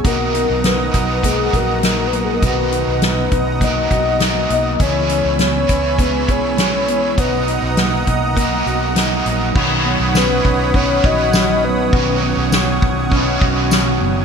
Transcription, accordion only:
\new Staff \with { instrumentName = "Accordion" } { \time 4/4 \key b \major \tempo 4 = 101 << { <dis'' fis'' dis'''>1~ | <dis'' fis'' dis'''>1 | <cis'' gis'' e'''>1 | <dis'' fis'' dis'''>1 |
<cis'' fis'' dis'''>1~ | <cis'' fis'' dis'''>1 | } \\ { ais''1~ | ais''1 | b''1 | ais''1 |
b''1 | cis'''1 | } >> }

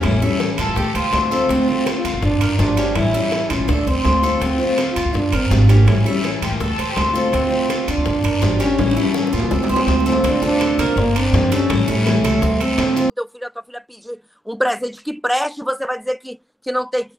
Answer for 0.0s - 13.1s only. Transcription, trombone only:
\new Staff \with { instrumentName = "Trombone" } { \time 4/4 \key d \minor \tempo 4 = 165 a8 cis'4 r2 r8 | \tuplet 3/2 { c'4 c'8~ c'8 f'4 } d'4 d'4 | e'4. cis'8 d'8 c'4 r8 | \tuplet 3/2 { c'4 c'8~ c'8 f'4 } d'8 c'4 bes8 |
a8 cis'4 r2 r8 | c'4. d'2 cis'8~ | cis'4. bes8 c'8 c'4. | d'8 d'4. bes8 c'4 cis'8~ |
cis'8 a2 c'4. | }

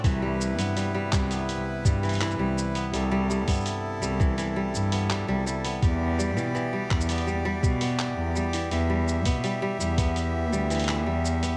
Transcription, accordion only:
<<
  \new Staff \with { instrumentName = "Accordion" } { \time 4/4 \key c \lydian \tempo 4 = 83 b'1 | a'1 | d''1 | e''1 | }
  \new Staff \with { instrumentName = "Accordion" } { \time 4/4 \key c \lydian <c e'>1~ | <c e'>1 | <e b g'>1~ | <e b g'>1 | }
>>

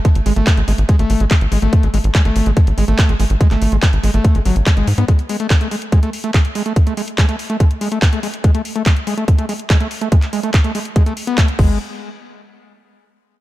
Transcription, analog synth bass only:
\new Staff \with { instrumentName = "Analog synth bass" } { \clef bass \time 4/4 \key gis \phrygian \tempo 4 = 143 r16 gis,,16 gis,,16 gis,,16 r16 gis,,16 gis,,16 gis,,16 r16 gis,,16 gis,,16 gis,,16 r16 gis,,16 gis,,16 gis,,16 | r16 gis,,16 gis,,16 gis,,16 r16 gis,,16 gis,,16 gis,,16 r16 gis,,16 gis,,16 gis,,16 r16 gis,,16 gis,,16 gis,,16 | r16 gis,,16 gis,,16 gis,,16 r16 gis,,16 gis,,16 gis,,16 r16 gis,,16 gis,,16 gis,,16 r16 gis,,16 gis,16 gis,16 | r1 |
r1 | r1 | r2. r8 gis,,8 | r1 | }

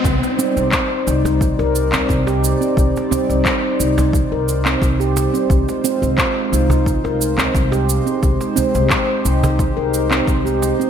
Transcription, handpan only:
\new Staff \with { instrumentName = "Handpan" } { \time 4/4 \key c \minor \tempo 4 = 88 r8 c'8 c''16 r16 ees'16 r8 bes'8 c'8 g'16 r16 c'16 | r8 c'8 c''16 r16 ees'16 r8 bes'8 c'8 g'16 r16 c'16 | r8 c'8 c''16 r16 ees'16 r8 bes'8 c'8 g'16 r16 c'16 | r8 c'8 c''16 r16 ees'16 r8 bes'8 c'8 g'16 r16 c'16 | }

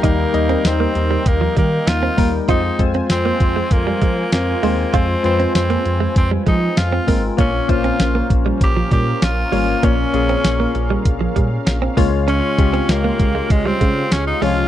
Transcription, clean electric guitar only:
\new Staff \with { instrumentName = "Clean electric guitar" } { \time 4/4 \key f \minor \tempo 4 = 98 ees'16 r8 c'16 r16 bes16 r16 g16 r16 f16 g16 r8 c'16 bes16 r16 | f'16 r8 c'16 r16 bes16 r16 aes16 r16 g16 aes16 r8. aes16 r16 | f'16 r8 c'16 r16 bes16 r16 aes16 r16 g16 aes16 r8 c'16 bes16 r16 | bes16 r8 c'16 r16 bes16 r16 g16 r16 f16 g16 r8. g16 r16 |
bes16 r8 c'16 r16 bes16 r16 g16 r16 f16 g16 r8 c'16 bes16 r16 | des'16 r8 c'16 r16 bes16 r16 aes16 r16 g16 aes16 r8. aes16 r16 | }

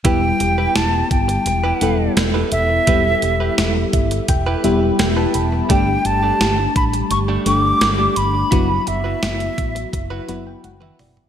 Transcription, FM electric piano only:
\new Staff \with { instrumentName = "FM electric piano" } { \time 4/4 \key e \minor \tempo 4 = 85 << { r1 | r4. e''8 g''16 g''16 e''8 g''16 a''16 b''8 | r1 | r2 r8 b''16 g''16 fis''16 e''16 d''8 | } \\ { <g b e' g'>4. r4 <g b e' a'>4. | <g b e' g'>4. r4 <g b e' g'>4. | <g a d' g'>4. r4 <g a d' g'>4. | <fis b e' fis'>4. r4 <fis b e' fis'>4. | } >> }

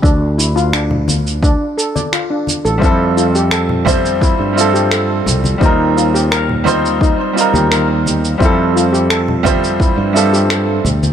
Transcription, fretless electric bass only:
\new Staff \with { instrumentName = "Fretless electric bass" } { \clef bass \time 4/4 \key d \dorian \tempo 4 = 86 d,2~ d,16 r4. a,,16 | f,2~ f,16 g,4~ g,16 c,8 | ees,2~ ees,16 r8 ees,4~ ees,16 | f,2~ f,16 g,4~ g,16 d,8 | }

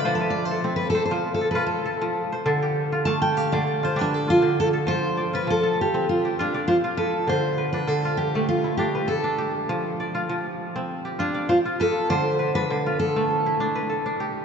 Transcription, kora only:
<<
  \new Staff \with { instrumentName = "Kora" } { \time 4/4 \key f \lydian \tempo 4 = 100 <f' c''>16 b'8 a'8. c''8. a'16 b'8 a'8. c''16 | a'16 g'8 f'8. g'8. f'16 g'8 f'8. a'16~ | a'16 r16 d''16 f'8 a'8. r16 g'8 d''16 c''8 b'8~ | b'16 r16 b'16 d'8 f'8. r16 e'8 b'16 a'8 g'8~ |
g'16 r16 d''16 f'8. r8. g'8 d''16 c''8 b'8~ | b'16 r16 b'16 d'8 f'8. r16 e'8 b'16 a'8 g'8 | }
  \new Staff \with { instrumentName = "Kora" } { \time 4/4 \key f \lydian f8 r8 c'8 r16 f8 r16 f'8 r16 f8 r16 | d8 r8 a8 r16 d8 r16 d'8 r16 d8 r16 | f8 r8 f8 r16 c'8 r16 f'8 r16 f'8 r16 | d8 r8 d8 r16 a8 r16 d'8 r16 d'8 r16 |
f8 r8 f8 r16 c'8 r16 f'8 r16 f'8 r16 | d8 r8 d8 r16 a8 r16 d'8 r16 d'8 r16 | }
>>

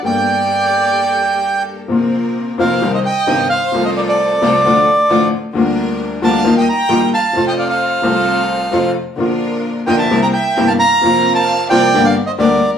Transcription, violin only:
\new Staff \with { instrumentName = "Violin" } { \time 4/4 \key g \minor \tempo 4 = 131 d''2.~ d''8 r8 | \key bes \major r4. c''8. c''16 ees''4 c''8~ | c''16 c''16 bes'16 a'2~ a'8. r8 | r4. f''8. ees''16 g''4 f''8~ |
f''16 ees''16 d''16 c''2~ c''8. r8 | r4. ees''16 e''8 g''16 e''8. f''16 f''8~ | f''8. f''8. d''8. d''8 c''16 bes'8. r16 | }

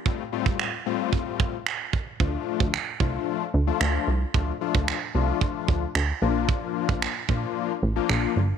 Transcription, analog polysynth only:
\new Staff \with { instrumentName = "Analog polysynth" } { \time 4/4 \key d \minor \tempo 4 = 112 <a, g a c' f'>16 r16 <a, g a c' f'>8. r16 <a, g a c' f'>4~ <a, g a c' f'>16 r4 r16 | <f a d' f'>4 r8 <f a d' f'>8. r8 <f a d' f'>8. r8 | <f a d' f'>16 r16 <f a d' f'>8. r16 <f a d' f'>4~ <f a d' f'>16 r8. <f bes d' f'>8~ | <f bes d' f'>4 r8 <f bes d' f'>8. r8 <f bes d' f'>8. r8 | }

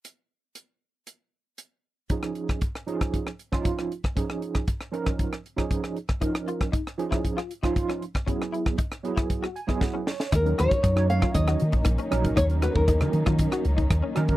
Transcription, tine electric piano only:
\new Staff \with { instrumentName = "Tine electric piano" } { \time 4/4 \key ees \minor \tempo 4 = 117 << { r1 | r1 | r1 | r1 |
r2 r8 aes''8 ges''8 des''8 | r1 | r1 | } \\ { r1 | <f des' ees' aes'>4 r8 <f des' ees' aes'>8. r8 <f des' ees' f'>8. r8 | <f des' ees' aes'>4 r8 <f des' ees' bes'>8. r8 <f des' ees' aes'>8. r8 | <f des' ees' bes'>4 r8 <f des' ees' aes'>8. r8 <f des' ees' f'>8. r8 |
<ges ces' fes' aes'>4 r8 <ges ces' fes' aes'>8. r8 <ges ces' fes' aes'>8. r8 | r16 <ges des' ees' bes'>8 r8 <ges des' ees' des''>4~ <ges des' ees' des''>16 r4 <ges des' ees' bes'>8 | r16 <ges des' ees' bes'>8 r8 <ges des' ees' bes'>4~ <ges des' ees' bes'>16 r4 <ges des' ees' bes'>8 | } >> }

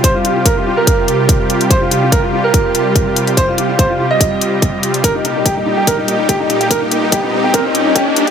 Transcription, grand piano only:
\new Staff \with { instrumentName = "Grand piano" } { \time 4/4 \key ees \mixolydian \tempo 4 = 144 c''16 f'16 f'16 f'16 bes'16 f'16 f'16 bes'2 r16 | c''16 f'16 f'16 f'16 bes'16 f'16 f'16 bes'2 r16 | c''16 f'16 f'16 f'16 c''16 f'16 f'16 ees''2 r16 | bes'16 ees'16 ees'16 ees'16 g'16 ees'16 ees'16 g'16 bes'16 ees'16 ees'16 ees'16 g'16 ees'16 ees'16 g'16 |
bes'16 ees'16 ees'16 ees'16 g'16 ees'16 ees'16 g'16 bes'16 ees'16 ees'16 ees'16 g'16 ees'16 ees'16 g'16 | }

